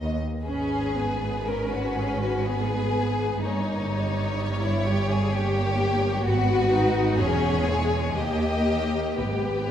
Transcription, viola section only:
0.46 C#4
0.96 B3
1.48 C#4
2.46 B3
3.43 A#3
3.91 G3
5.36 A#3
6.27 B3
6.74 D#4
7.20 C#4
7.68 G#3
8.17 A#3
9.21 B3

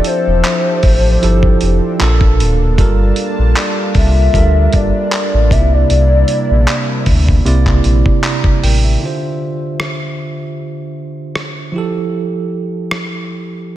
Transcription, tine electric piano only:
Already playing: F3 E4 G4 A4
1.21 F3 E4 G4 A4
1.99 A#2 A#3 D4 A4
2.78 G3 F4 A4 A#4
4.33 G3 F4 A4 A#4
5.50 C3 A#3 D#4 D5
5.58 E4
7.45 C3 A#3 E4 D5
8.24 D5 A#5
8.63 A#4 G5
8.85 G4 E5
8.99 D3 D4
9.04 F4 C5
11.72 F3 E4
11.76 G4 A4

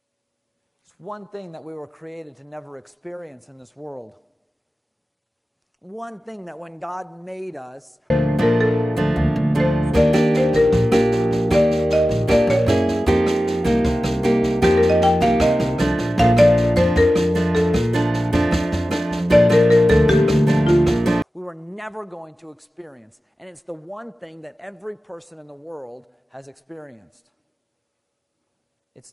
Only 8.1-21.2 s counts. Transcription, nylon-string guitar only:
Already playing: A#2 F3 A3 D4
8.38 A#2 F3 A3 D4
8.97 F3 A3 D4
9.16 A#2
9.55 F3 A3 D4
9.93 D#3 A#3 D4 G4
10.13 A#3 D4 G4
10.73 A#2
10.92 A#3 D4 G4
11.50 D#3 A#3 G4
12.27 A#2 A#3 D4 G4
12.68 A#3 E4 G#4
13.06 F3 A#3 D#4 G4
13.64 A#3 D#4 G4
13.85 C3
14.23 A#3 D#4 G4
14.62 F3 A#3 D#4 G4
15.21 A#3 D#4 G4
15.40 C3
15.79 F3 A3 D4
16.19 A#2 F3 A3 D4
16.38 F3 A3 D4
16.76 F3 D4
16.96 F2
17.35 F3 A3 D4
17.74 A#2
17.93 F3 A3 D4
18.33 F3 A3 D4
18.51 F2
18.91 F3 A3 D4
19.30 A#2 F3 A3 D4
19.49 F3 A3 D4
19.89 F3 A3 D4
20.08 A#2
20.47 F3 A3 D4
20.87 A#2
21.06 F3 A3 D4

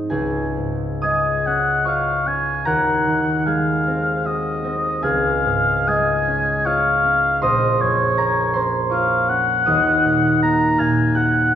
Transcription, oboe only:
1.03 G#5
1.47 F#5
1.87 F5
2.27 G#5
2.67 F#5
3.46 F5
4.26 D#5
5.03 F5
5.88 G#5
6.66 F5
7.43 D#5
7.81 C#5
8.92 F5
9.29 F#5
10.43 A#5
10.80 G#5
11.16 F#5

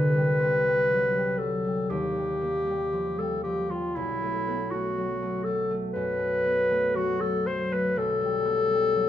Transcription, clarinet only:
Already playing: B4
1.38 A4
1.90 G4
3.19 A4
3.43 G4
3.71 F4
3.96 E4
4.71 F#4
5.44 A4
5.93 B4
6.96 F#4
7.21 A4
7.47 C5
7.73 B4
7.98 A4

